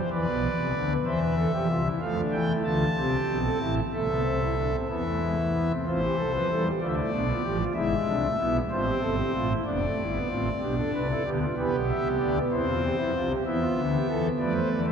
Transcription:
0.12 E2 E3 B4 D5
0.27 B1 B2
0.59 C2 C3
0.75 D2 D3
1.05 E2 E3 C5 E5
1.22 B4
1.38 A4
1.54 F2 F3 G4
1.68 C2 C3 F4
1.85 E4
2.01 F2 F3 A3 F4 F5
2.16 D4
2.32 E2 E3 G5
2.49 E4
2.64 D2 D3 F4 A5
2.97 C2 C3 C4 G4
3.29 B1 B2
3.44 A4
3.60 A1 A2 E4
3.93 C2 C3 A3 A4 E5
4.09 B3
4.24 C4
4.41 E4
4.57 D4
4.73 C4
4.89 E2 E3 B3 E4 E5
5.05 A3
5.21 G#3
5.37 A3
5.53 B3
5.69 C4
5.86 A1 A2 C4 F4 C5
6.02 E3 G4
6.18 C2 C3 A4
6.34 F3 B4
6.50 E2 E3 G3 A4
6.66 G4
6.81 D2 D3 A3 F4 D5
6.88 E5
6.95 E4 D5
7.12 B1 B2 D4
7.27 B3 F4
7.43 A1 A2 F3 G4
7.59 F4
7.74 G#1 G#2 G#3 E4 E5
8.07 C2 C3 D4
8.23 A3
8.39 B1 B2 B3 E4
8.71 A1 A2 C4 F4 C5
8.85 G4
9.01 G1 G2 A4
9.18 G4
9.34 A1 A2 F4
9.50 E4
9.66 F1 F2 B3 D4 D5
9.82 A3
9.99 G1 G2 E4
10.14 B3
10.29 A1 A2 C4 F4
10.61 B1 B2 D4 G4
10.77 A4
10.93 C2 C3 B4
11.09 E4 A4
11.25 D2 D3 B3 G4
11.41 F4
11.57 E2 E3 B3 G4 B4
11.73 B1 B2
11.88 E5
12.04 C2 C3
12.19 D2 D3 D5
12.51 E2 E3 C4 E4 C5
12.67 F4
12.83 G4
12.98 F2 F3 E4
13.15 C2 C3 F4
13.30 G4
13.46 E2 E3 B3 E4 E5
13.61 F4
13.77 D2 D3
13.93 G4
14.09 E2 E3 A4
14.39 F2 F3 A3 B4 D5
14.54 C5
14.72 E2 E3 D5
14.87 C5 E5

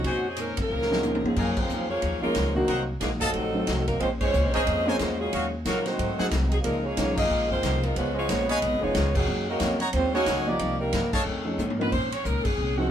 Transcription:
Already playing: F#4
0.03 F2 A#2 D#3 G#3 C#4 C5 C#5 D#5 G#5, kick, ride
0.28 G#4
0.36 A#2 D#3 G#3 C#4, hi-hat pedal, ride
0.41 A#4
0.57 F2 C#3 F3 A#3 A#4, kick, ride
0.70 C#2 A#2 D#3 G#3 C#4
0.82 snare
0.91 F3 C4 C#4 D#4 G#4, snare
1.02 A#2 D#3 G#3 C#4, hi-hat pedal, high tom
1.15 high tom
1.24 G2 C#3 F3 G#3 C4 C#4 G#4, high tom
1.35 F#2 C#3 F3 G#3 A#3 C#4 D#4 F4 A#4 D#5 F5 G#5, kick, crash
1.57 C#3 F3 A#3 C4 F4 G#4 C5, kick, crash
1.69 F2 F#2 F3 A#3 D#4, hi-hat pedal
1.89 F3 A#3 C#4 F4 G#4 C#5
2.02 D#2 F#2 F3 A#3 D#4, kick, ride
2.21 C#3 F3 G#3 A#3 C#4 D#4 F4 G#4 A#4, muted upright bass stroke
2.35 C#2 F#2 F3 A#3 D#4, kick, snare, hi-hat pedal, ride
2.55 A#2 D#3 F#3 A#3 C4 D4 F#4
2.68 C2 C3 F#3 A#3 D#4 A#4 C5 D#5 F#5, kick, ride
3.01 A#1 C3 F3 F#3 G#3 A#3 D4 D#4 G#4, kick, snare, hi-hat pedal, ride
3.20 C3 D#3 F#3 A3 C4 D#4 A4 D#5 F5 A5, kick, ride
3.33 A1 F3 A3 D#4, kick, ride
3.38 F#4
3.54 F#3 A3 C4 D#4 F4
3.67 C2 F3 A3 D#4 F#4, kick, snare, hi-hat pedal, ride
3.86 F#3 A#3 C4 D#4 A#4, kick, ride
3.99 A#1 F3 G#3 A#3 C4 C#4 F4 C5, kick, ride
4.04 G#4 C5
4.20 F3 G#3 C#4 F4 C5 C#5, kick, crash
4.33 C#2 A#3 C#4 G#4 C5, hi-hat pedal
4.45 A#1
4.52 F3 G#3 C#4 D#4 G#4 A#4 C5 C#5 D#5 G#5, ride
4.56 G#1
4.67 F2 A#3 C#4 G#4 C5, kick, ride
4.85 F3 G#3 A#3 C4 C#4 F4 A#4 C5 C#5 G#5
4.99 E2 A#3 C#4 G#4 C5, kick, snare, hi-hat pedal, ride
5.18 A#2 C#3 F#3 G#3 C#4 F4 G#4
5.32 D#2 D#3 F#3 C#4 F4 F#4 C#5 D#5 F5, kick, ride
5.64 A#2 C#3 D#3 F#3 A#3 C#4 F4 F#4 A#4 C#5 D#5 F5, kick, snare, hi-hat pedal, ride
5.83 D#3 F#3 A3 C4 D#4 F#4 C5, snare, ride
5.97 G#2 F#3 A3 C4, kick, ride
6.18 F#3 A3 C4 D#4 G#4 A4 C5 F#5, muted upright bass stroke, snare
6.30 C2 G#2 F#3 A3 C4, kick, snare, hi-hat pedal, ride
6.47 C3 D#3 G#3
6.52 F#3 C4 D#4 G#4, ride
6.60 A#2 C#3 F3 A#3
6.64 C#2 F3 G#3 A#3 D#4 F4 A#4, kick, ride
6.81 G#3 A#3 C#4
6.86 A#3 F4 G#4 C#5
6.97 B1 C#3 F3 G#3 A#3 C#4 D#4 F4, kick, snare, hi-hat pedal, ride
7.14 G#3 A#3 D#4, kick, crash
7.19 A#3 F4 G#4 D#5
7.29 A#1 C#3 F3 A#3 D#4
7.46 F3 G#3 C4
7.51 A#3 F4 G#4 C5, kick
7.63 C2 C#3 F3 A#3 D#4, kick, snare, hi-hat pedal, ride
7.81 A#2 F3 G#3 A#3 D#4 F4 A#4, ride
7.95 C#2 C#3 F3 G#3 B3 C#4 F4 B4, kick, ride
7.99 B3 F4
8.13 F3 G#3 C#4
8.18 B3 F4 G#4 C#5
8.29 A#1 C#3 G#3 B3 F4, kick, snare, hi-hat pedal, ride
8.46 G#3 B3 C#4 D#4 G#4 B4 C#5 D#5 G#5, ride
8.50 B4 F5
8.62 B1 C#3 G#3 B3 F4, kick, ride
8.73 G#1
8.81 F1 F3 G#3 B3 C#4 D#4 F4 G#4 C#5
8.95 C#2 C#3 G#3 B3 F4, kick, snare, hi-hat pedal, ride
9.13 C#3 D#3 F#3 G#3 C#4 D#4 G#4, kick, crash
9.27 F#2 D#3 A#3 C#4
9.47 C#3 D#3 F#3 A#3 C#4 D#4 A#4
9.60 F2 F#2 D#3 A#3 C#4, kick, snare, hi-hat pedal, ride
9.80 C#5 D#5 F#5 A#5, ride
9.92 D#2 F#2 D#3 G#3 A#3 C4 C#4 F4 C5, kick, ride
10.13 D#3 G#3 A#3 C#4 D#4 F#4 C#5 D#5 F#5 G#5
10.26 C#2 F#2 D#3 A#3 C#4, kick, snare, hi-hat pedal, ride
10.47 F3 G3 A#3 D#4 F4 G4 D5
10.58 C2 C3 F3 A#3 D#4, kick, ride
10.80 D#3 G3 A#3 D4 D#4 A#4
10.93 G2 C3 F3 A#3 D#4, kick, snare, hi-hat pedal, ride
11.13 C#3 D#3 A3 C#4 G#4 A4 C#5 D#5 F5 A5, kick, crash
11.25 F2 D#3 A3 C#4
11.45 F3 A3 C#4 D#4 G#4
11.58 F2 G#2 D#3 A3 C#4, hi-hat pedal, high tom
11.70 high tom
11.79 A#2 F3 C4 C#4 D#4 A#4 B4, high tom
11.91 F2 A#2 G#3 C#4 D#4 C5, kick, crash
12.12 C#5, ride
12.25 C#2 A#2 G#3 C#4 D#4 A#4, kick, hi-hat pedal
12.44 G#4, muted upright bass stroke, kick, crash
12.58 C2 A#2 G#3 C#4 D#4
12.77 F3 C4 C#4 D#4 F#4 G#4

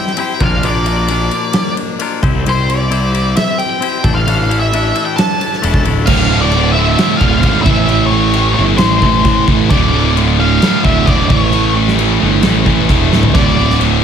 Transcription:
Already playing: G3 C4 E4 G4 C5 G5
0.07 snare
0.17 C4 E4 G4 C5 G5, ride
0.40 A#1 A#2 F3 A#3 D4 F4 A#4 F5, kick, ride
0.63 A#2 F3 A#3 D4 F4 A#4 D5, ride
0.86 A#3 D4 F4 A#4 D5, ride
1.08 A#2 F3 A#3 D4 F4 A#4, ride
1.31 A#3 D4 F4 A#4, ride
1.53 snare, ride
1.77 ride
1.99 A#3 D4 F4 A#4, ride
2.23 C2 C3 G3 C4 E4 G4 C5, kick, ride
2.45 C2 C3 G3 C4 E4 G4 C5, ride
2.49 C5
2.68 C4 E4 G4 C5 D5, ride
2.89 C3 G3 C4 E4 G4 C5, ride
3.12 C4 E4 G4 C5, ride
3.36 E5, snare, ride
3.58 G5, ride
3.70 G5
3.80 C4 E4 G4 C5, ride
4.04 A1 A2 E3 A3 D4 A4, kick, ride
4.15 F5
4.26 A2 E3 A3 D4 A4, ride
4.49 A3 D4 E4 A4, ride
4.60 E5
4.72 A2 E3 A3 D4 E4 A4, ride
4.94 A3 D4 E4 A4, ride
5.05 G5
5.16 A5, snare, ride
5.41 ride
5.53 snare
5.62 E1 A3 D4 E4 A4, ride
5.74 kick
5.84 D1 A3 D4 E4 A4, ride
6.06 D1 D2 A2 F5, kick, crash
6.11 D3
6.31 D2 A2 D3
6.41 D5
6.51 D2 A2, crash
6.56 D3
6.72 D2 A2 D3 E5
6.98 D2 A2 D3, snare, crash
7.17 D2 A2 D3 F5, kick
7.22 D1
7.42 G#1 D2 A2 D3, kick, crash
7.62 A1 A2 E3 A3 E5, kick
7.86 A2 E3 A3, crash
8.07 C#5
8.11 A2 E3 A3
8.33 A2 E3 A3, crash
8.54 A2 E3 A3 C#5
8.59 G1
8.77 A1 A2 E3 A3 C5, snare, crash
9.02 A1 A2 E3 A3, kick
9.25 A2 E3 A3, kick, crash
9.48 A1 A2 E3 A3, kick
9.70 D1 D2 A2 D3 D5, kick, crash
9.93 D2 A2 D3
10.15 D2 A2 D3, crash
10.39 D2 A2 D3 F5
10.62 D2 A2 D3, snare, crash
10.84 D1 D2 A2 D3 E5, kick
11.06 E1 D2 A2 D3 D5, kick, crash
11.29 A1 A2 E3 A3 C#5, kick
11.51 A2 E3 A3, crash
11.73 A2 E3 A3
11.88 snare
11.95 A2 E3 A3
11.99 A2 E3 A3, crash
12.20 G1 A2 E3 A3
12.42 A1 A2 E3 A3, snare, crash
12.64 A1 A2 E3 A3, kick
12.88 E1 A2 E3 A3, kick, crash
13.11 D1 A2 E3 A3, snare
13.23 floor tom
13.34 D1 D2 A2 D3 D5, kick, crash
13.57 D2 A2 D3
13.70 snare
13.79 D2 A2 D3, crash

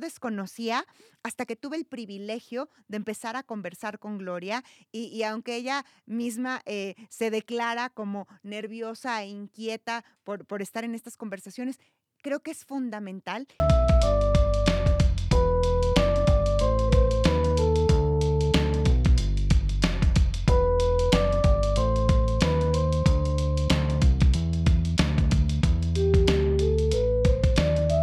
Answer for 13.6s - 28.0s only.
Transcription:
Already playing: E5 E6
13.70 B1, kick, closed hi-hat
13.88 kick, closed hi-hat
14.02 G1 D5 D6, closed hi-hat
14.21 closed hi-hat
14.35 kick, closed hi-hat
14.54 closed hi-hat
14.66 F1, snare, closed hi-hat
14.86 kick, closed hi-hat
15.00 kick, closed hi-hat
15.18 closed hi-hat
15.31 E1 B4 B5, kick, closed hi-hat
15.63 closed hi-hat
15.83 closed hi-hat
15.96 F#1 D5 D6, snare, closed hi-hat
16.16 closed hi-hat
16.27 G1, kick, closed hi-hat
16.46 closed hi-hat
16.59 A1 C5 C6, closed hi-hat
16.79 closed hi-hat
16.87 B4
16.92 C5 C6, kick, closed hi-hat
17.11 closed hi-hat
17.24 D#2 B4 B5, snare, closed hi-hat
17.44 closed hi-hat
17.57 A4 A5, closed hi-hat
17.76 closed hi-hat
17.89 D2, kick, closed hi-hat
18.21 closed hi-hat
18.41 closed hi-hat
18.54 D2, snare, closed hi-hat
18.74 closed hi-hat
18.85 B1, kick, closed hi-hat
19.05 kick, closed hi-hat
19.18 G1, closed hi-hat
19.37 closed hi-hat
19.50 kick, closed hi-hat
19.69 closed hi-hat
19.82 F1, snare, closed hi-hat
20.02 kick, closed hi-hat
20.16 kick, closed hi-hat
20.34 closed hi-hat
20.48 E1 B4 B5, kick, closed hi-hat
20.80 closed hi-hat
20.99 closed hi-hat
21.12 F#1 D5 D6, snare, closed hi-hat
21.32 closed hi-hat
21.44 G1, kick, closed hi-hat
21.63 closed hi-hat
21.76 A1 C5 C6, closed hi-hat
21.96 closed hi-hat
22.09 kick, closed hi-hat
22.28 closed hi-hat
22.41 D#2 B4 B5, snare, closed hi-hat
22.61 closed hi-hat
22.73 C5 C6, closed hi-hat
22.92 closed hi-hat
23.06 D2, kick, closed hi-hat
23.25 closed hi-hat
23.38 closed hi-hat
23.57 closed hi-hat
23.70 D2, snare, closed hi-hat
23.90 closed hi-hat
24.02 C2, kick, closed hi-hat
24.21 kick, closed hi-hat
24.34 E2, closed hi-hat
24.53 closed hi-hat
24.66 kick, closed hi-hat
24.85 closed hi-hat
24.98 D2, snare, closed hi-hat
25.18 kick, closed hi-hat
25.31 kick, closed hi-hat
25.49 closed hi-hat
25.63 E2, kick, closed hi-hat
25.83 closed hi-hat
25.95 G4, closed hi-hat
26.14 kick, closed hi-hat
26.27 D2, snare, closed hi-hat
26.59 A4, closed hi-hat
26.78 closed hi-hat
26.91 A1 B4, closed hi-hat
27.25 C5, kick, closed hi-hat
27.44 kick, closed hi-hat
27.56 D#2 D5, snare, closed hi-hat
27.76 closed hi-hat
27.90 E5, closed hi-hat

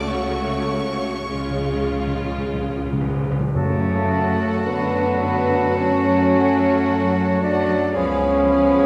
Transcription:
Already playing: C#2 C#3 A3 F#4
0.09 C#5 C#6
1.27 C#2 C#3 G#3 F4
1.35 C#3
1.51 C#3
1.59 C#3
1.67 C#3
1.83 C#3
1.92 C#3
1.99 C#3
2.07 C#3
2.15 C#3
2.23 C#3
2.31 C#3
2.38 C#3
2.45 C#3
2.53 C#3
2.61 C#3
2.69 C#3
2.77 C#3
2.85 C#3
2.93 C#3
3.01 C#3
3.08 C#3
3.16 C#3
3.24 C#3
3.32 C#3
3.39 C#3
3.47 C#3
3.54 F#2 C#3 F#3 A3 F#4 A4 A5
4.11 F#4 A4 F#5
4.66 F#2 D3 B3 B4
5.21 F#4 A4 F#5
5.77 F#2 F#3 C#4 C#5
6.32 F#4 A4 F#5
6.87 F#2
7.41 F#3 D4 F#4 A4 D5 F#5
7.94 C#2 F3 B3 C#4 G#4 B4 C#5 F5 B5
8.48 G#4 B4 F5

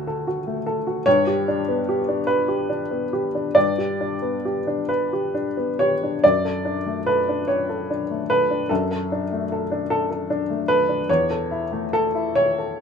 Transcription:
Already playing: D2 A3 F#4 A4
0.07 A4
0.27 F#4
0.47 A3
0.66 A4
0.87 F#4
1.06 G2 C#5
1.27 G4
1.48 D4
1.68 B3
1.89 G4
2.08 D4
2.27 B4
2.48 G4
2.69 D4
2.91 B3
3.13 G4
3.35 D4
3.55 G2 D5
3.78 G4
4.01 D4
4.22 B3
4.45 G4
4.67 D4
4.89 B4
5.13 G4
5.34 D4
5.57 B3
5.79 G4 C#5
6.03 D4
6.24 F#2 D5
6.45 A4
6.65 D4
6.86 A3
7.06 A4 B4
7.29 D4
7.48 C#5
7.69 A4
7.90 D4
8.11 A3
8.30 A4 B4
8.51 D4
8.69 F#2 A4
8.91 A4
9.12 D4
9.32 A3
9.52 A4
9.72 D4
9.90 A4
10.11 A4
10.30 D4
10.50 A3
10.68 A4 B4
10.89 D4
11.09 E2 C#5
11.30 A4
11.51 E4
11.72 A3
11.93 A4
12.15 E4
12.35 C#5
12.58 A4

